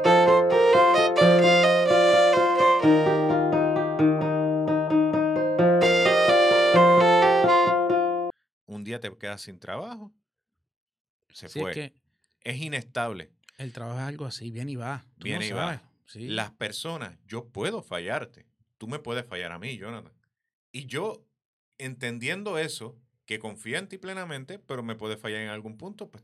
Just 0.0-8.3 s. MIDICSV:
0, 0, Header, 1, 3, 480
1, 0, Start_track
1, 0, Tempo, 461894
1, 50, Time_signature, 12, 3, 24, 8
1, 8628, End_track
2, 0, Start_track
2, 0, Title_t, "Fiddle"
2, 0, Program_c, 0, 110
2, 45, Note_on_c, 0, 69, 79
2, 271, Note_off_c, 0, 69, 0
2, 278, Note_on_c, 0, 72, 80
2, 389, Note_off_c, 0, 72, 0
2, 521, Note_on_c, 0, 70, 80
2, 756, Note_on_c, 0, 72, 90
2, 772, Note_off_c, 0, 70, 0
2, 978, Note_off_c, 0, 72, 0
2, 985, Note_on_c, 0, 75, 89
2, 1099, Note_off_c, 0, 75, 0
2, 1211, Note_on_c, 0, 74, 86
2, 1446, Note_off_c, 0, 74, 0
2, 1452, Note_on_c, 0, 77, 98
2, 1697, Note_on_c, 0, 75, 85
2, 1713, Note_off_c, 0, 77, 0
2, 1933, Note_off_c, 0, 75, 0
2, 1939, Note_on_c, 0, 74, 97
2, 2422, Note_on_c, 0, 72, 82
2, 2437, Note_off_c, 0, 74, 0
2, 2661, Note_off_c, 0, 72, 0
2, 2668, Note_on_c, 0, 72, 85
2, 2903, Note_off_c, 0, 72, 0
2, 2921, Note_on_c, 0, 70, 69
2, 3430, Note_off_c, 0, 70, 0
2, 6043, Note_on_c, 0, 77, 99
2, 6292, Note_on_c, 0, 75, 98
2, 6308, Note_off_c, 0, 77, 0
2, 6536, Note_on_c, 0, 74, 103
2, 6552, Note_off_c, 0, 75, 0
2, 7021, Note_on_c, 0, 72, 86
2, 7037, Note_off_c, 0, 74, 0
2, 7277, Note_on_c, 0, 69, 90
2, 7292, Note_off_c, 0, 72, 0
2, 7507, Note_on_c, 0, 67, 76
2, 7523, Note_off_c, 0, 69, 0
2, 7739, Note_off_c, 0, 67, 0
2, 7766, Note_on_c, 0, 65, 67
2, 7973, Note_off_c, 0, 65, 0
2, 8628, End_track
3, 0, Start_track
3, 0, Title_t, "Kora"
3, 0, Program_c, 1, 46
3, 0, Note_on_c, 1, 63, 74
3, 0, Note_on_c, 1, 72, 61
3, 53, Note_on_c, 1, 53, 79
3, 286, Note_on_c, 1, 69, 64
3, 538, Note_on_c, 1, 67, 58
3, 774, Note_on_c, 1, 65, 79
3, 1008, Note_off_c, 1, 69, 0
3, 1012, Note_on_c, 1, 69, 61
3, 1043, Note_off_c, 1, 72, 0
3, 1243, Note_off_c, 1, 53, 0
3, 1255, Note_on_c, 1, 53, 78
3, 1259, Note_off_c, 1, 63, 0
3, 1488, Note_off_c, 1, 65, 0
3, 1492, Note_on_c, 1, 65, 69
3, 1973, Note_off_c, 1, 65, 0
3, 1977, Note_on_c, 1, 65, 80
3, 2006, Note_off_c, 1, 67, 0
3, 2210, Note_off_c, 1, 65, 0
3, 2215, Note_on_c, 1, 65, 63
3, 2381, Note_off_c, 1, 69, 0
3, 2455, Note_off_c, 1, 65, 0
3, 2459, Note_on_c, 1, 65, 73
3, 2700, Note_on_c, 1, 74, 60
3, 2942, Note_on_c, 1, 51, 78
3, 2986, Note_off_c, 1, 53, 0
3, 3180, Note_on_c, 1, 67, 66
3, 3423, Note_off_c, 1, 65, 0
3, 3428, Note_on_c, 1, 65, 61
3, 3662, Note_on_c, 1, 63, 72
3, 3724, Note_off_c, 1, 74, 0
3, 3902, Note_off_c, 1, 67, 0
3, 3907, Note_on_c, 1, 67, 59
3, 4133, Note_off_c, 1, 51, 0
3, 4145, Note_on_c, 1, 51, 69
3, 4372, Note_off_c, 1, 63, 0
3, 4376, Note_on_c, 1, 63, 63
3, 4855, Note_off_c, 1, 63, 0
3, 4859, Note_on_c, 1, 63, 73
3, 5001, Note_off_c, 1, 65, 0
3, 5090, Note_off_c, 1, 63, 0
3, 5094, Note_on_c, 1, 63, 64
3, 5331, Note_off_c, 1, 63, 0
3, 5335, Note_on_c, 1, 63, 70
3, 5374, Note_off_c, 1, 67, 0
3, 5567, Note_on_c, 1, 72, 54
3, 5805, Note_on_c, 1, 53, 76
3, 5867, Note_off_c, 1, 51, 0
3, 6048, Note_on_c, 1, 70, 64
3, 6292, Note_on_c, 1, 67, 66
3, 6525, Note_on_c, 1, 65, 76
3, 6756, Note_off_c, 1, 70, 0
3, 6761, Note_on_c, 1, 70, 60
3, 6801, Note_off_c, 1, 72, 0
3, 6987, Note_off_c, 1, 53, 0
3, 6999, Note_on_c, 1, 53, 76
3, 7021, Note_off_c, 1, 63, 0
3, 7241, Note_off_c, 1, 65, 0
3, 7246, Note_on_c, 1, 65, 69
3, 7724, Note_off_c, 1, 65, 0
3, 7728, Note_on_c, 1, 65, 78
3, 7759, Note_off_c, 1, 67, 0
3, 7965, Note_off_c, 1, 65, 0
3, 7969, Note_on_c, 1, 65, 62
3, 8083, Note_off_c, 1, 70, 0
3, 8201, Note_off_c, 1, 65, 0
3, 8205, Note_on_c, 1, 65, 73
3, 8628, Note_off_c, 1, 53, 0
3, 8628, Note_off_c, 1, 65, 0
3, 8628, End_track
0, 0, End_of_file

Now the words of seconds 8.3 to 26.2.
Un día te quedas sin trabajo, se Sí, es fue. que es inestable. el trabajo es algo así, viene y va. Tú no Viene y va. Sí. Las personas, yo puedo fallarte. Tú me puedes fallar a mí, Jonathan. Y yo, entendiendo eso, que confío en ti plenamente, pero me puedes fallar en algún punto, pues